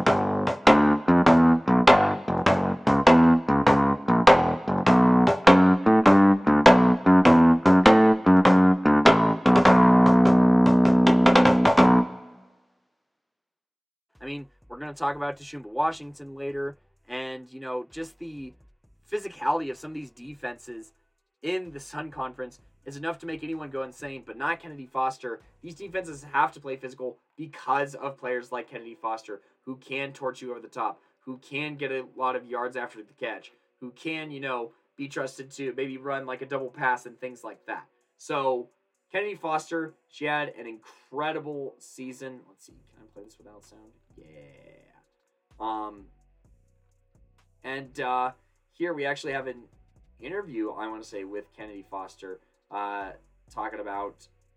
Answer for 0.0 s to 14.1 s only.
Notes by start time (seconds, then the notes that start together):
0.06 G1, cajon bass
0.47 cajon bass
0.67 D2, cajon slap
1.08 F2
1.18 cajon slap
1.26 E2, cajon bass
1.68 B1
1.87 G1, cajon slap
2.28 F1
2.38 cajon slap
2.46 F#1, cajon bass
2.87 C#2, cajon bass
3.07 E2, cajon slap
3.49 C#2
3.67 C#2, cajon bass
4.08 A#1
4.27 E1, cajon slap
4.68 F#1
4.78 cajon slap
4.86 B1, cajon bass
5.27 cajon bass
5.47 F#2, cajon slap
5.86 A2
6.06 G2, cajon bass
6.47 D2
6.66 B1, cajon slap
7.06 F#2
7.25 E2, cajon bass
7.66 F#2, cajon bass
7.86 A2, cajon slap
8.26 F#2
8.37 cajon slap
8.45 F#2, cajon bass
8.86 D2
9.05 A1, cajon slap
9.46 B1, cajon slap
9.56 cajon bass
9.65 B1, cajon bass
10.06 cajon bass
10.25 cajon bass
10.66 cajon bass
10.85 cajon bass
11.07 cajon slap
11.26 cajon slap
11.36 cajon slap
11.45 cajon bass
11.65 cajon bass
11.77 B1, cajon bass, cajon slap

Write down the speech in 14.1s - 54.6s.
I mean, we're going to talk about Tashumba Washington later. And, you know, just the physicality of some of these defenses in the Sun Conference is enough to make anyone go insane, but not Kennedy Foster. These defenses have to play physical because of players like Kennedy Foster who can torch you over the top, who can get a lot of yards after the catch, who can, you know, be trusted to maybe run like a double pass and things like that. So Kennedy Foster, she had an incredible season. Let's see, can I play this without sound? Yeah. Um, and uh, here we actually have an interview. I want to say with Kennedy Foster, uh, talking about.